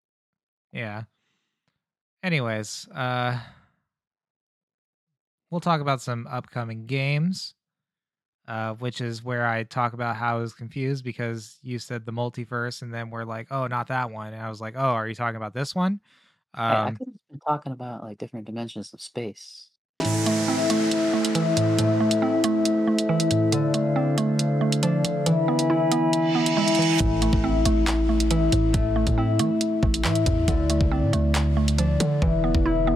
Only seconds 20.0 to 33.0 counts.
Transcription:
Already playing: harp D4 E4
20.04 synth pluck A2, harp A3, glass harmonica A3 A4 C5 E5, closed hi-hat, downlifter
20.26 synth pluck A3, closed hi-hat
20.48 synth pluck C4, harp E4
20.70 synth pluck A3, closed hi-hat
20.91 closed hi-hat
21.13 synth pluck A3
21.25 closed hi-hat
21.35 synth pluck E3, harp E4, closed hi-hat
21.57 synth pluck A2, closed hi-hat
21.77 synth pluck A2, harp A3, closed hi-hat
22.00 synth pluck A3
22.11 closed hi-hat
22.22 synth pluck C4, harp E4
22.44 synth pluck A3, closed hi-hat
22.65 closed hi-hat
22.87 synth pluck A3
22.99 closed hi-hat
23.09 synth pluck E3, harp E4
23.20 closed hi-hat
23.31 synth pluck A2, closed hi-hat
23.52 synth pluck D3, harp D3, glass harmonica D4 F5, closed hi-hat
23.74 synth pluck A3, closed hi-hat
23.96 synth pluck C4, harp D4
24.18 synth pluck A3, closed hi-hat
24.39 closed hi-hat
24.61 synth pluck A3
24.72 closed hi-hat
24.82 synth pluck F3, harp D4, closed hi-hat
25.05 synth pluck D3, closed hi-hat
25.26 synth pluck E3, harp E3, glass harmonica E4 E5 G#5 B5, closed hi-hat
25.48 synth pluck B3
25.59 closed hi-hat
25.70 harp E4, synth pluck E4
25.91 synth pluck B3, closed hi-hat
26.13 closed hi-hat, reverse cymbal
26.35 synth pluck B3
26.46 closed hi-hat
26.57 synth pluck G#3, harp E4
26.68 closed hi-hat
26.75 synth pluck E3, closed hi-hat
26.82 closed hi-hat
27.00 808-style bass A1, synth pluck A2, harp A3, kick, closed hi-hat, impact
27.22 synth pluck A3, closed hi-hat
27.33 808-style bass A1, kick
27.44 synth pluck C4, harp E4
27.65 808-style bass A1, synth pluck A3, closed hi-hat
27.87 clap, closed hi-hat
28.09 synth pluck A3
28.20 closed hi-hat
28.30 synth pluck E3, harp E4, closed hi-hat
28.52 808-style bass A1, synth pluck A2, closed hi-hat
28.73 808-style bass A1, synth pluck A2, harp A3, kick, closed hi-hat
28.96 synth pluck A3
29.07 808-style bass A2, kick, closed hi-hat
29.18 synth pluck C4, harp E4
29.39 808-style bass E3, synth pluck A3, closed hi-hat
29.61 closed hi-hat
29.83 808-style bass A1, synth pluck A3, kick
29.94 closed hi-hat
30.04 808-style bass A2, synth pluck E3, harp E4, clap
30.15 closed hi-hat
30.26 808-style bass E2, synth pluck A2, kick, closed hi-hat
30.48 808-style bass D2, synth pluck D3, harp D3, kick, closed hi-hat
30.70 synth pluck A3, closed hi-hat
30.81 808-style bass C2, kick
30.91 synth pluck C4, harp D4
31.02 808-style bass A2
31.13 808-style bass D2, synth pluck A3, closed hi-hat
31.35 clap, closed hi-hat
31.57 synth pluck A3
31.68 closed hi-hat
31.78 synth pluck F3, harp D4, closed hi-hat
32.00 808-style bass D3, synth pluck D3, closed hi-hat
32.22 808-style bass E1, synth pluck E3, harp E3, kick
32.44 synth pluck B3
32.55 808-style bass E1, kick
32.65 harp E4, synth pluck E4
32.87 synth pluck B3

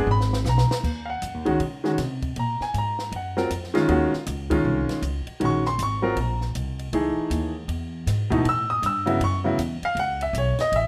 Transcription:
0.07 upright bass G#1
0.11 grand piano B5
0.21 snare
0.33 snare
0.45 upright bass B1, snare, hi-hat pedal
0.49 grand piano A#5
0.58 snare
0.71 snare
0.83 upright bass D#2, kick, crash
1.05 grand piano F5
1.10 grand piano F#5
1.22 upright bass F#2, hi-hat pedal, ride
1.34 upright bass D#2
1.45 upright bass C#2, grand piano D#3 G#3 C#4 F#4, ride
1.60 upright bass C#3, ride
1.84 grand piano D#3 G#3 C#4 F#4, snare
1.98 upright bass C3, snare, hi-hat pedal, ride
2.22 kick, ride
2.36 upright bass A#2, grand piano A#5, ride
2.60 grand piano G#5, muted upright bass stroke, snare
2.74 upright bass G#2, hi-hat pedal, ride
2.78 grand piano A#5
2.99 snare
3.12 upright bass F#2, ride
3.16 grand piano F#5
3.37 grand piano F#3 C4 F4 A#4, snare
3.50 upright bass F2, hi-hat pedal, ride
3.64 snare
3.74 grand piano D#3 G#3 C#4 F4, snare, ride
3.88 upright bass D#2, grand piano D#3 G#3 C#4 F#4, ride
4.13 muted upright bass stroke, snare
4.26 upright bass C#2, hi-hat pedal, ride
4.50 grand piano D#3 G#3 C#4 F4, kick, ride
4.65 upright bass C2
4.89 muted upright bass stroke, snare, ride
5.02 upright bass C#2, hi-hat pedal, ride
5.27 muted upright bass stroke, ride
5.40 upright bass A#1, grand piano D#3 G#3 C#4 F#4, ride
5.45 grand piano C#6
5.65 grand piano C6, snare
5.78 upright bass G#1, hi-hat pedal, ride
5.83 grand piano C#6
6.02 grand piano F#3 C4 F4 A#4
6.16 upright bass A#1, ride
6.21 grand piano A#5
6.41 snare
6.55 upright bass C2, hi-hat pedal, ride
6.79 ride
6.93 upright bass C#2, grand piano E3 A3 D#4 G#4, ride
7.17 muted upright bass stroke
7.30 upright bass D#2, hi-hat pedal, ride
7.68 upright bass E2, ride
8.07 upright bass G#2, snare, hi-hat pedal, ride
8.30 grand piano B2 E3 A3 D#4, kick, ride
8.45 upright bass A2, ride
8.49 grand piano E6
8.70 grand piano D#6
8.82 upright bass G2, grand piano E6, hi-hat pedal, ride
9.06 grand piano C#3 F#3 B3 E4, ride
9.20 upright bass F#2, grand piano C#6, ride
9.44 grand piano C#3 F#3 B3 E4
9.58 upright bass E2, hi-hat pedal, ride
9.82 grand piano F5, muted upright bass stroke, ride
9.95 upright bass C#2, ride
9.99 grand piano F#5
10.21 grand piano E5, ride
10.33 upright bass B1, hi-hat pedal, ride
10.38 grand piano C#5
10.59 grand piano D#5, snare, ride
10.72 upright bass A1, ride
10.76 grand piano E5

